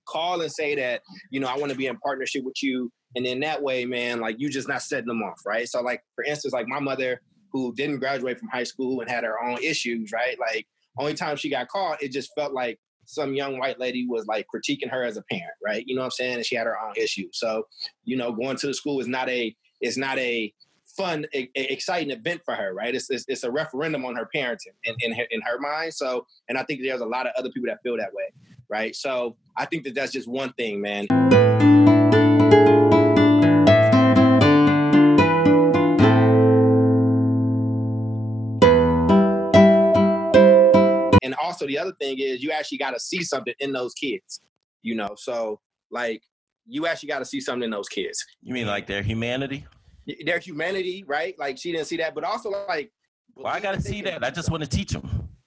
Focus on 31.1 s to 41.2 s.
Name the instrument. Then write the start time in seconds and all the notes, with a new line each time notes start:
nylon-string guitar
Already playing: A2 E3 C4 E4 F4 C5
31.31 A2 B4
31.60 D4
31.87 E4
32.12 D4 A4
32.39 E4
32.51 G#4
32.66 F4
32.92 E4
33.16 D4
33.42 E3
33.67 A2 E5
33.92 C4
34.16 C4 E4
34.41 D3 D5
34.67 D4
34.93 D4 F4
35.18 E3 B4
35.45 D4
35.74 D4 F4
35.99 A2 C4 E4
36.03 A4
38.62 E2 B4
39.09 G3 E4
39.54 G3 E4 E5
39.94 G3 E4
40.34 G3 E4 C5
40.74 G3 E4
41.13 G2 B4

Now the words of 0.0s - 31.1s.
Call and say that you know I want to be in partnership with you, and in that way, man, like you just not setting them off, right? So, like for instance, like my mother who didn't graduate from high school and had her own issues, right? Like only time she got caught, it just felt like some young white lady was like critiquing her as a parent, right? You know what I'm saying? And she had her own issues. So, you know, going to the school is not a is not a fun, e- e- exciting event for her, right? It's, it's it's a referendum on her parenting in, in her in her mind. So, and I think there's a lot of other people that feel that way, right? So, I think that that's just one thing, man.